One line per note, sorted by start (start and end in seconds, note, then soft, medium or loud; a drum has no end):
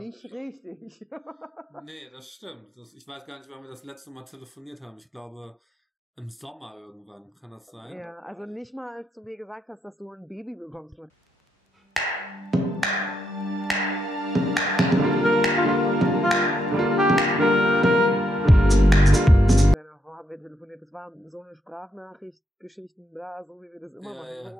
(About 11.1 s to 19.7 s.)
11.53 18.05 G3 medium
11.68 18.05 A5 medium
11.89 18.06 D4 medium
11.96 finger snap medium
12.53 low bongo soft
12.63 18.05 A#4 medium
12.71 18.05 F5 medium
12.83 finger snap medium
13.70 finger snap loud
14.35 low bongo soft
14.57 finger snap medium
14.79 finger snap medium
14.79 low bongo soft
14.92 low bongo medium
14.97 15.62 D3 medium
14.97 15.63 G3 medium
15.02 15.65 A#3 medium
15.02 15.66 F4 medium
15.23 15.46 A#4 medium
15.44 finger snap medium
15.57 15.63 F4 medium
15.64 15.78 D3 medium
15.64 15.79 G3 medium
15.64 15.80 A#3 medium
15.64 15.75 F4 medium
15.68 15.80 F4 medium
16.01 low bongo soft
16.23 16.45 F4 medium
16.31 finger snap loud
16.71 17.36 D3 medium
16.71 17.37 G3 medium
16.76 17.39 A#3 medium
16.76 17.40 F4 medium
16.97 17.20 G4 medium
17.10 low bongo soft
17.18 finger snap medium
17.38 17.52 D3 medium
17.38 17.53 G3 medium
17.38 17.54 A#3 medium
17.38 17.54 F4 medium
17.38 17.82 A#4 medium
17.83 18.05 A#4 medium
17.83 low bongo soft
18.44 19.13 G1 medium
18.44 19.10 D3 medium
18.44 19.11 G3 medium
18.48 19.12 A#3 medium
18.48 19.14 F4 medium
18.48 kick loud
18.71 shaker medium
18.92 finger snap medium
19.06 shaker soft
19.12 19.26 D3 medium
19.12 19.26 G3 medium
19.12 19.27 A#3 medium
19.12 19.28 F4 medium
19.12 shaker medium
19.27 19.74 G1 medium
19.27 kick loud
19.49 low bongo soft
19.49 shaker soft
19.58 shaker medium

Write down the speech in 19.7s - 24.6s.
deiner Frau, haben wir telefoniert. Das war so eine Sprachnachricht, Geschichten, bla, so wie wir das immer Ja, machen.